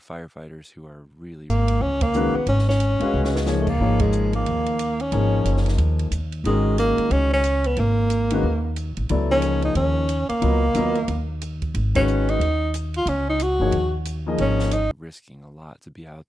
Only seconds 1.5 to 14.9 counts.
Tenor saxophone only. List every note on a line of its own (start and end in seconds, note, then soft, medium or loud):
1.50 1.83 A#3 medium
1.82 2.04 C#4 medium
2.03 2.38 A#3 medium
2.36 2.48 B3 medium
2.49 2.67 C#4 medium
2.69 3.35 C#4 medium
3.60 3.71 A3 medium
3.69 4.03 A#3 medium
4.01 4.34 G#3 medium
4.35 5.03 A#3 medium
5.01 5.67 C#4 medium
6.46 6.77 G#3 medium
6.79 7.14 A#3 medium
7.12 7.33 C#4 medium
7.34 7.68 C#4 medium
7.67 7.81 B3 medium
7.80 8.78 A#3 medium
9.32 9.62 C#4 medium
9.65 9.76 D#4 medium
9.77 10.26 C#4 medium
10.29 11.25 A#3 medium
11.96 12.31 C#4 medium
12.30 12.75 D#4 medium
12.97 13.11 F4 medium
13.09 13.28 C#4 medium
13.30 13.44 D#4 medium
13.43 13.95 F#4 medium
14.41 14.75 C#4 medium
14.73 14.91 D#4 medium